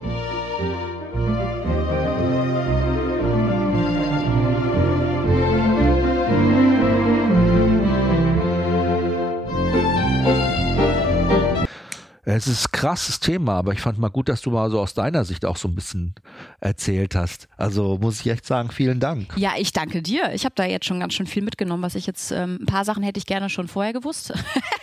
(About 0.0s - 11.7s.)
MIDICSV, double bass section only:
0, 0, Header, 1, 2, 480
1, 0, Start_track
1, 0, Key_signature, -2, "major"
1, 0, Tempo, 539084
1, 25, Time_signature, 2, 2, 24, 8
1, 1464, Tempo, 515464
1, 4831, Key_signature, -1, "major"
1, 7224, Tempo, 545455
1, 8664, Tempo, 521286
1, 10679, End_track
2, 0, Start_track
2, 0, Title_t, "Double bass section"
2, 0, Program_c, 0, 48
2, 22, Note_on_c, 0, 34, 36
2, 411, Note_off_c, 0, 34, 0
2, 1000, Note_on_c, 0, 34, 45
2, 1369, Note_off_c, 0, 34, 0
2, 1471, Note_on_c, 0, 39, 47
2, 1850, Note_off_c, 0, 39, 0
2, 1952, Note_on_c, 0, 41, 47
2, 2329, Note_off_c, 0, 41, 0
2, 2429, Note_on_c, 0, 36, 42
2, 2811, Note_off_c, 0, 36, 0
2, 2907, Note_on_c, 0, 34, 47
2, 3292, Note_off_c, 0, 34, 0
2, 3389, Note_on_c, 0, 33, 48
2, 3773, Note_off_c, 0, 33, 0
2, 3874, Note_on_c, 0, 34, 51
2, 4256, Note_off_c, 0, 34, 0
2, 4352, Note_on_c, 0, 29, 55
2, 4729, Note_off_c, 0, 29, 0
2, 4830, Note_on_c, 0, 29, 58
2, 5207, Note_off_c, 0, 29, 0
2, 5313, Note_on_c, 0, 36, 54
2, 5691, Note_off_c, 0, 36, 0
2, 5784, Note_on_c, 0, 31, 59
2, 6161, Note_off_c, 0, 31, 0
2, 6268, Note_on_c, 0, 31, 63
2, 6640, Note_off_c, 0, 31, 0
2, 6737, Note_on_c, 0, 33, 50
2, 7190, Note_off_c, 0, 33, 0
2, 7221, Note_on_c, 0, 36, 47
2, 7689, Note_off_c, 0, 36, 0
2, 7700, Note_on_c, 0, 41, 41
2, 8481, Note_off_c, 0, 41, 0
2, 8665, Note_on_c, 0, 29, 48
2, 9069, Note_off_c, 0, 29, 0
2, 9152, Note_on_c, 0, 36, 48
2, 9551, Note_off_c, 0, 36, 0
2, 9633, Note_on_c, 0, 29, 48
2, 10028, Note_off_c, 0, 29, 0
2, 10113, Note_on_c, 0, 29, 50
2, 10508, Note_off_c, 0, 29, 0
2, 10590, Note_on_c, 0, 28, 54
2, 10679, Note_off_c, 0, 28, 0
2, 10679, End_track
0, 0, End_of_file